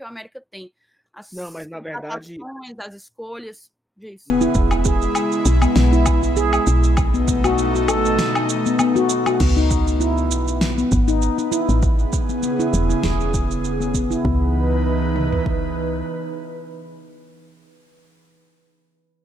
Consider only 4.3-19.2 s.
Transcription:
Already playing: E1 C#3 B3 G#4
4.41 E4, shaker
4.55 E1 G#3 E4, kick, shaker
4.71 E4, low woodblock, shaker
4.85 G#4, kick, shaker
5.02 shaker
5.15 low woodblock, shaker
5.32 shaker
5.46 B1, shaker
5.62 B3, low woodblock, shaker
5.76 B1 B3, snare, shaker
5.93 E4, shaker
6.06 kick, low woodblock, shaker
6.23 E4, shaker
6.37 G#4, shaker
6.53 low woodblock, shaker
6.67 B1, shaker
6.84 shaker
6.97 B2 A3 D#4, kick, low woodblock, shaker
7.14 B3, shaker
7.28 B3, kick, shaker
7.44 F#4, low woodblock, shaker
7.58 shaker
7.75 F#4, shaker
7.88 A1 A4, low woodblock, shaker
8.05 shaker
8.19 snare, shaker
8.35 low woodblock, shaker
8.49 shaker
8.66 B3, shaker
8.79 B3, low woodblock, shaker
8.96 F#4, shaker
9.10 shaker
9.26 F#4, low woodblock, shaker
9.40 C#2 B3, kick, crash, shaker
9.57 D#4, shaker
9.71 kick, shaker
9.87 D#4, shaker
10.00 E4, shaker
10.18 shaker
10.31 B1, shaker
10.48 shaker
10.61 snare, shaker
10.78 B3, shaker
10.91 G#1 B3, kick, shaker
11.08 D#4, shaker
11.22 shaker
11.38 D#4, shaker
11.52 E4, shaker
11.69 A1, shaker
11.83 C#3 G#4, kick, shaker
11.99 shaker
12.13 kick, shaker
12.29 B3, shaker
12.43 B3, shaker
12.59 E4, shaker
12.73 E1, shaker
12.90 E4, shaker
13.03 E1 G#4, kick, snare, shaker
13.21 shaker
13.34 kick, shaker
13.51 shaker
13.65 shaker
13.81 B3, shaker
13.94 B3, kick, shaker
14.11 E4, shaker
14.24 C#2 E3 B3 D#4 B4, kick
15.16 mid tom
15.32 floor tom
15.46 kick

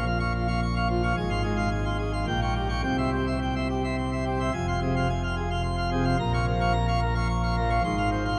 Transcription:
Already playing: A#1 A#2
0.06 F5
0.20 F5 C#6
0.34 F4
0.48 F5 C#6
0.62 C#6
0.76 F5 C#6
0.89 F3 F4
1.03 F5 C#6
1.17 G#1 G#2 G#5
1.30 F5 C6
1.44 G#3 G#4
1.57 F5 C6
1.72 G#5
1.85 F5 C6
1.99 G#4
2.13 F5 C6
2.27 A#1 A#2 G5
2.42 G5 C#6
2.55 G4
2.69 G5 C#6
2.83 C2 C3 G5
2.98 E5 C6
3.12 C4 G4
3.27 E5 C6
3.42 G5
3.56 E5 C6
3.70 G4
3.84 E5 C6
3.97 C6
4.12 E5 C6
4.26 C4 G4
4.40 E5 C6
4.54 F1 F2 G#5
4.68 F5 C6
4.82 C3 G#4
4.96 F5 C6
5.09 G#5
5.23 F5 C6
5.37 G#4
5.50 F5 C6
5.63 C6
5.77 F5 C6
5.92 C3 G#4
6.05 F5 C6
6.19 A#1 A#2 A#5
6.33 F5 C#6
6.47 F3 A#4
6.61 F5 C#6
6.73 A#5
6.88 F5 C#6
7.01 A#4
7.15 F5 C#6
7.29 C#6
7.43 F5 C#6
7.57 F3 A#4
7.70 F5 C#6
7.84 G#1 G#2 C6
7.97 F5 C6
8.11 C5
8.25 F5 C6

